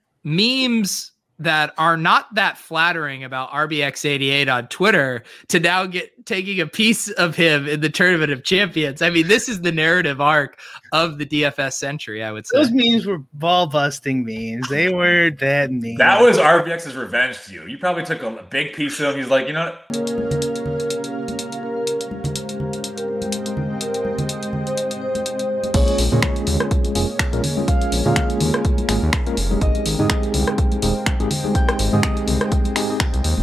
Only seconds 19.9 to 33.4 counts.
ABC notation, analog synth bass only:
X:1
M:4/4
L:1/16
Q:"Swing 16ths" 1/4=124
K:Bbdor
V:1 name="Analog synth bass" clef=bass
z16 | z16 | z16 | B,,, z B,,, B,, z2 E,, z3 F,,, z2 B,,, z2 |
z2 B,,, B,, z2 E,, z3 A,,, E,, z2 F,,, z | A,,, z A,,, A,, z2 C,, z3 E,,, z2 A,,, z2 | z2 A,,, A,, z2 C,, z6 C,, E,, E,,, |]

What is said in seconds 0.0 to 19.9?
memes that are not that flattering about RBX88 on Twitter to now get taking a piece of him in the Tournament of Champions. I mean, this is the narrative arc of the DFS century, I would say. Those memes were ball busting memes. They were that memes. That was RBX's revenge to you. You probably took a big piece of him. He's like, you know, what?